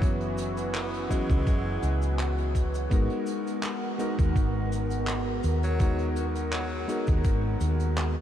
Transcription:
0.00 1.05 F#1 medium
0.00 1.06 E3 medium
0.00 1.06 F#3 medium
0.00 1.06 B3 medium
0.00 1.07 C#4 medium
0.00 1.07 F#4 medium
0.00 2.87 B4 medium
0.00 8.21 F#5 medium
0.00 2.88 E6 medium
0.00 kick loud
0.00 closed hi-hat medium
0.00 cabasa soft
0.21 closed hi-hat medium
0.38 closed hi-hat medium
0.38 cabasa medium
0.57 closed hi-hat medium
0.57 cabasa medium
0.74 1.07 B3 medium
0.74 clap loud
0.74 closed hi-hat medium
0.74 cabasa soft
0.94 closed hi-hat medium
1.09 2.86 E3 medium
1.09 2.87 F#3 medium
1.09 2.12 G#3 medium
1.09 2.87 B3 medium
1.09 2.87 C#4 medium
1.09 2.88 F#4 medium
1.09 kick medium
1.09 closed hi-hat medium
1.09 cabasa medium
1.30 1.43 C#2 medium
1.30 kick loud
1.30 closed hi-hat medium
1.30 cabasa medium
1.46 1.76 F#1 medium
1.46 kick loud
1.46 closed hi-hat medium
1.46 cabasa soft
1.82 2.86 C#2 medium
1.82 closed hi-hat medium
1.82 cabasa medium
2.02 closed hi-hat medium
2.02 cabasa medium
2.19 clap loud
2.19 closed hi-hat medium
2.19 cabasa soft
2.38 closed hi-hat medium
2.55 kick medium
2.55 closed hi-hat medium
2.55 cabasa medium
2.74 closed hi-hat medium
2.74 cabasa medium
2.90 3.07 G#1 medium
2.90 3.95 G#3 medium
2.90 3.95 B3 medium
2.90 3.95 D#4 medium
2.90 3.96 F#4 medium
2.90 8.21 A#4 medium
2.90 3.96 A#4 medium
2.90 kick loud
2.90 closed hi-hat medium
2.90 cabasa soft
3.10 closed hi-hat soft
3.26 closed hi-hat medium
3.26 cabasa medium
3.47 closed hi-hat medium
3.47 cabasa soft
3.63 clap loud
3.63 closed hi-hat medium
3.63 cabasa soft
3.98 5.75 G#3 medium
3.98 5.76 B3 medium
3.98 5.76 D#4 medium
3.98 5.76 F#4 medium
3.98 5.77 A#4 medium
3.98 closed hi-hat medium
3.98 cabasa medium
4.19 4.33 D#2 medium
4.19 kick loud
4.19 closed hi-hat medium
4.19 cabasa medium
4.35 5.39 G#1 medium
4.35 kick loud
4.35 closed hi-hat medium
4.35 cabasa soft
4.72 closed hi-hat medium
4.72 cabasa medium
4.90 closed hi-hat medium
4.90 cabasa medium
5.07 clap loud
5.07 closed hi-hat medium
5.07 cabasa soft
5.43 6.84 D#2 medium
5.43 closed hi-hat medium
5.43 cabasa medium
5.63 6.06 F#3 loud
5.63 closed hi-hat medium
5.63 cabasa soft
5.79 6.84 G#3 medium
5.79 6.84 B3 medium
5.79 6.85 D#4 medium
5.79 6.85 F#4 medium
5.79 6.85 A#4 medium
5.79 kick loud
5.79 closed hi-hat medium
5.79 cabasa soft
5.99 closed hi-hat medium
6.16 closed hi-hat medium
6.16 cabasa medium
6.35 closed hi-hat medium
6.35 cabasa medium
6.52 7.08 F#3 medium
6.52 clap loud
6.52 closed hi-hat medium
6.52 cabasa soft
6.87 8.21 G#3 medium
6.87 8.21 B3 medium
6.87 8.21 D#4 medium
6.87 8.21 F#4 medium
6.87 8.21 A#4 medium
6.87 closed hi-hat medium
6.87 cabasa medium
7.07 7.22 D#2 medium
7.07 kick loud
7.07 closed hi-hat medium
7.07 cabasa medium
7.24 7.55 G#1 medium
7.24 kick loud
7.24 closed hi-hat medium
7.24 cabasa soft
7.60 8.21 D#2 medium
7.60 closed hi-hat medium
7.60 cabasa medium
7.80 closed hi-hat medium
7.80 cabasa soft
7.97 clap loud
7.97 closed hi-hat medium
7.97 cabasa soft

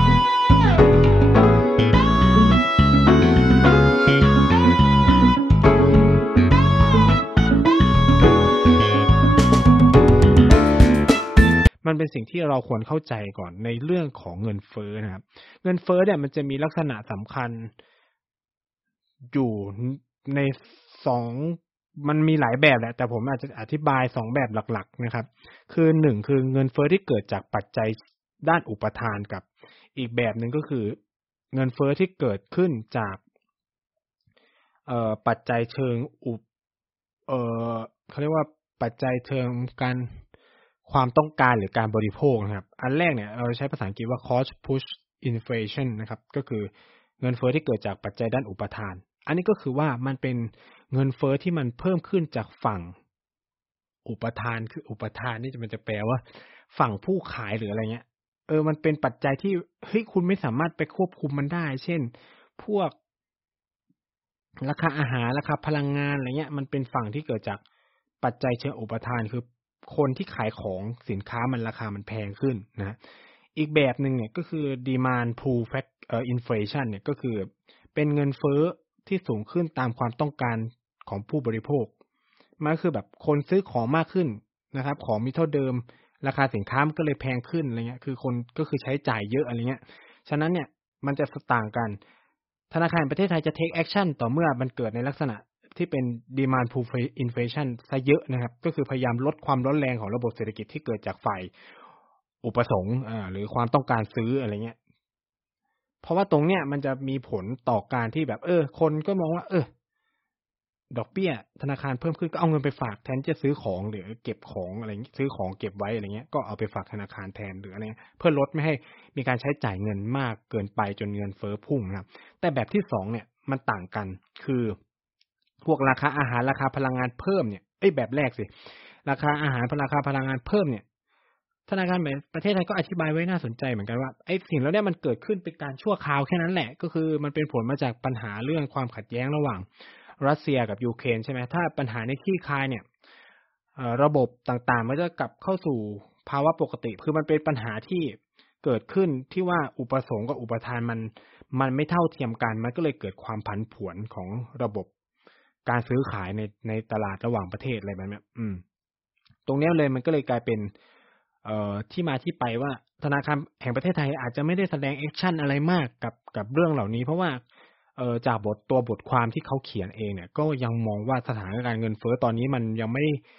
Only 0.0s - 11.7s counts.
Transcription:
0.00 0.15 E1 medium
0.00 0.74 B3 medium
0.00 0.75 D4 soft
0.00 0.75 F#4 soft
0.00 0.75 G#4 medium
0.00 0.74 B4 medium
0.07 0.18 B3 medium
0.22 muted clean electric guitar stroke soft
0.49 0.72 G#1 medium
0.49 0.61 C#4 medium
0.64 0.75 B3 medium
0.78 0.89 E1 medium
0.78 1.33 B3 medium
0.78 0.90 C#4 medium
0.78 1.35 D4 medium
0.78 1.36 F#4 medium
0.78 1.36 G#4 medium
0.93 1.04 E1 medium
1.07 1.21 G1 medium
1.07 muted clean electric guitar stroke soft
1.21 1.35 G#1 medium
1.21 1.32 C#4 medium
1.34 1.58 A1 medium
1.34 1.47 A3 medium
1.34 3.03 B3 medium
1.34 3.04 C#4 medium
1.34 3.04 E4 medium
1.34 1.43 G4 medium
1.43 3.08 G#4 medium
1.64 muted clean electric guitar stroke soft
1.78 1.90 A2 medium
1.78 1.90 B3 medium
1.93 2.15 A1 medium
1.93 2.04 C#4 medium
1.93 2.52 C#5 medium
2.08 muted clean electric guitar stroke soft
2.21 2.55 B1 medium
2.36 2.47 A3 medium
2.50 2.61 B3 medium
2.50 3.08 E5 medium
2.64 muted clean electric guitar stroke soft
2.78 3.07 C#2 medium
2.93 3.04 C#4 medium
3.06 3.18 D2 medium
3.06 3.64 A3 medium
3.06 3.64 C4 soft
3.06 3.18 D4 medium
3.06 3.65 E4 soft
3.06 3.65 F#4 medium
3.06 3.66 F#5 medium
3.22 3.33 E2 medium
3.22 muted clean electric guitar stroke soft
3.36 3.47 B1 medium
3.50 3.64 C2 medium
3.50 3.61 B3 medium
3.64 3.87 C#2 medium
3.64 5.60 B3 medium
3.64 5.61 C#4 medium
3.64 3.76 C#4 medium
3.64 5.61 F4 medium
3.64 3.72 F#4 soft
3.64 4.24 F5 medium
3.72 5.64 G#4 medium
3.93 muted clean electric guitar stroke soft
4.07 4.18 C#3 medium
4.07 4.18 F4 medium
4.21 4.44 C#2 medium
4.21 4.51 C#5 medium
4.36 4.47 C#4 medium
4.50 4.73 F2 medium
4.50 5.33 B4 medium
4.50 muted clean electric guitar stroke soft
4.65 4.76 B3 medium
4.79 5.01 C#2 medium
4.79 muted clean electric guitar stroke soft
5.07 5.30 B1 medium
5.07 5.19 C#4 medium
5.22 5.33 B3 medium
5.37 5.48 C#4 medium
5.50 5.61 G#1 medium
5.63 5.79 F#1 medium
5.63 7.89 A3 medium
5.63 7.89 C#4 medium
5.63 7.90 E4 medium
5.63 7.90 G#4 medium
5.63 muted clean electric guitar stroke soft
5.79 5.90 F1 medium
5.79 5.90 C#4 medium
5.93 6.16 F#1 medium
5.93 6.04 A3 medium
6.22 muted clean electric guitar stroke soft
6.36 6.48 F#2 medium
6.36 6.47 B3 medium
6.51 6.73 F#1 medium
6.51 6.62 C#4 medium
6.51 6.97 C#5 medium
6.65 muted clean electric guitar stroke soft
6.79 7.13 G#1 medium
6.93 7.05 A3 medium
6.93 7.10 B4 medium
7.08 7.19 B3 medium
7.08 7.16 E5 medium
7.22 muted clean electric guitar stroke soft
7.37 7.59 A1 medium
7.37 7.45 F#5 medium
7.51 7.62 C#4 medium
7.65 7.76 E4 medium
7.65 9.90 C#5 medium
7.79 7.91 B1 medium
7.79 muted clean electric guitar stroke soft
7.94 8.05 E1 medium
8.08 8.19 D#1 medium
8.08 8.19 C#4 medium
8.21 8.45 E1 medium
8.21 9.90 B3 medium
8.21 9.91 D4 soft
8.21 8.34 E4 medium
8.21 9.91 F#4 soft
8.21 9.91 G#4 medium
8.51 muted clean electric guitar stroke soft
8.65 8.76 E2 medium
8.65 8.76 B3 medium
8.79 9.02 G#2 medium
8.94 9.05 C#4 medium
9.08 9.31 G#1 medium
9.08 muted clean electric guitar stroke soft
9.23 9.34 D4 medium
9.37 9.60 B1 medium
9.37 muted clean electric guitar stroke soft
9.37 snare soft
9.52 snare soft
9.65 9.88 G#1 medium
9.65 9.77 B3 medium
9.65 high tom medium
9.80 9.91 B3 medium
9.80 high tom medium
9.94 10.05 E1 medium
9.94 10.51 B3 medium
9.94 10.05 C#4 medium
9.94 10.48 D4 medium
9.94 10.51 F#4 medium
9.94 10.52 G#4 medium
9.94 mid tom medium
10.08 10.20 E1 medium
10.08 mid tom medium
10.22 10.34 C2 medium
10.22 muted clean electric guitar stroke soft
10.22 floor tom medium
10.37 10.48 C#2 medium
10.37 10.48 B3 medium
10.37 floor tom medium
10.50 10.74 D2 loud
10.50 10.63 A3 medium
10.50 11.67 D4 medium
10.50 11.67 E4 medium
10.50 11.67 F4 medium
10.50 11.67 A4 medium
10.50 kick medium
10.50 crash medium
10.66 closed hi-hat soft
10.80 11.03 D2 medium
10.80 10.91 B3 medium
10.80 kick medium
10.80 snare soft
10.80 closed hi-hat medium
10.94 muted clean electric guitar stroke soft
10.94 closed hi-hat soft
11.08 11.17 E5 medium
11.08 snare loud
11.08 closed hi-hat medium
11.08 high conga medium
11.37 11.60 E2 medium
11.37 11.48 A3 medium
11.37 11.67 A5 loud
11.37 kick medium
11.37 open hi-hat medium
11.37 low conga medium
11.51 closed hi-hat soft

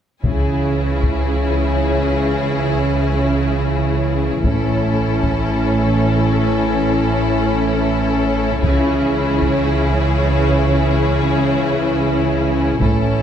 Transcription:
0.24 4.41 C#2 soft
0.24 4.40 C#3 soft
0.24 4.40 E3 soft
0.24 4.40 C#4 soft
0.24 4.40 E4 soft
0.24 4.40 G#4 soft
0.24 taiko soft
1.03 taiko soft
4.44 8.63 A1 soft
4.44 8.63 A2 soft
4.44 8.47 E3 soft
4.44 8.58 C#4 soft
4.44 8.47 C#4 soft
4.44 8.59 E4 soft
4.44 8.59 A4 soft
4.44 taiko soft
5.23 taiko soft
8.61 12.76 C#2 medium
8.61 12.77 C#3 medium
8.61 12.77 E3 medium
8.61 12.77 C#4 medium
8.61 12.78 C#4 medium
8.61 12.76 E4 medium
8.61 12.81 G#4 medium
8.61 taiko soft
9.41 taiko soft
12.80 13.22 A1 medium
12.80 13.22 A2 soft
12.80 13.22 E3 soft
12.80 13.22 C#4 soft
12.80 13.22 E4 soft
12.80 13.22 A4 soft
12.80 taiko medium

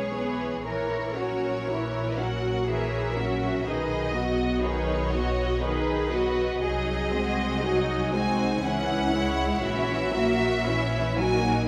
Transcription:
0.00 0.62 B1 soft
0.00 0.12 G#3 soft
0.00 0.12 C#4 soft
0.00 0.66 G#4 soft
0.00 0.11 B4 soft
0.00 0.11 C#5 soft
0.00 0.65 C#5 soft
0.15 0.65 E3 soft
0.15 0.67 B3 soft
0.15 0.67 G#4 soft
0.15 0.66 B4 soft
0.66 3.62 A#1 soft
0.66 1.13 E3 soft
0.66 1.13 E4 soft
0.66 1.13 A#4 soft
0.66 1.16 A#4 soft
0.66 2.15 C#5 medium
0.66 1.14 C#5 soft
1.17 1.67 F#3 soft
1.17 1.68 C#4 soft
1.17 1.67 F#4 soft
1.17 1.66 A#4 soft
1.67 2.18 E3 soft
1.67 2.17 E4 soft
1.67 2.18 E4 soft
1.67 2.16 A#4 soft
1.67 2.18 C#5 soft
2.17 2.68 F#3 soft
2.17 2.68 C#4 soft
2.17 2.68 F#4 soft
2.17 2.66 A#4 soft
2.17 2.68 F#5 soft
2.67 3.14 E3 soft
2.67 3.14 E4 soft
2.67 3.17 G#4 soft
2.67 3.14 A#4 soft
2.67 3.14 C#5 soft
2.67 3.66 E5 medium
3.17 3.66 F#3 soft
3.17 3.66 C#4 soft
3.17 3.66 F#4 soft
3.17 3.66 A#4 soft
3.64 6.63 B1 soft
3.64 4.11 D#3 soft
3.64 4.10 D#4 soft
3.64 4.11 D#4 soft
3.64 4.14 G#4 soft
3.64 4.11 B4 soft
3.64 4.63 D#5 medium
4.12 4.63 F#3 soft
4.12 4.63 B3 soft
4.12 4.63 F#4 soft
4.12 4.63 D#5 soft
4.63 5.14 D#3 soft
4.63 5.13 D#4 soft
4.63 5.14 D#4 soft
4.63 5.14 G#4 soft
4.63 5.14 B4 soft
4.63 5.61 C#5 medium
5.12 5.64 F#3 soft
5.12 5.64 B3 soft
5.12 5.63 F#4 soft
5.12 5.63 F#4 medium
5.12 5.63 D#5 soft
5.62 6.10 D#3 soft
5.62 6.09 D#4 soft
5.62 6.10 D#4 soft
5.62 6.12 G#4 medium
5.62 6.09 B4 soft
5.62 6.63 B4 medium
6.12 6.61 F#3 soft
6.12 6.63 B3 soft
6.12 6.63 F#4 soft
6.12 6.63 F#4 medium
6.12 6.63 D#5 soft
6.62 8.59 C2 soft
6.62 7.09 F#3 soft
6.62 7.09 D#4 soft
6.62 7.09 G#4 soft
6.62 7.63 G#4 soft
6.62 8.10 D#5 medium
7.11 7.63 G#3 soft
7.11 7.63 C4 soft
7.11 7.62 F#4 soft
7.11 7.63 C5 soft
7.62 8.13 F#3 soft
7.62 8.13 D#4 soft
7.62 8.13 F#4 medium
7.62 8.14 G#4 soft
8.12 8.64 G#3 soft
8.12 8.64 C4 soft
8.12 8.63 D#4 medium
8.12 8.63 F#4 soft
8.12 8.64 C5 soft
8.12 8.64 G#5 medium
8.63 9.64 C#2 soft
8.63 9.10 E3 soft
8.63 9.10 C#4 soft
8.63 9.61 E4 medium
8.63 9.10 G#4 soft
8.63 9.64 F#5 medium
9.12 9.63 G#3 soft
9.12 9.64 E4 soft
9.12 9.62 E4 medium
9.12 9.62 C#5 soft
9.63 11.66 A#1 medium
9.63 10.11 E3 medium
9.63 10.11 C#4 soft
9.63 10.11 E4 medium
9.63 10.64 F#4 medium
9.63 10.11 C#5 medium
9.63 11.19 E5 medium
10.14 10.66 F#3 soft
10.14 10.66 A#3 soft
10.14 10.66 F#4 soft
10.14 10.66 A#4 soft
10.66 11.18 E3 medium
10.66 11.19 C#4 soft
10.66 11.18 E4 medium
10.66 11.18 E4 soft
10.66 11.18 C#5 soft
11.18 11.68 F#3 soft
11.18 11.68 A#3 soft
11.18 11.68 D#4 medium
11.18 11.68 F#4 soft
11.18 11.68 A#4 soft
11.18 11.68 G#5 medium

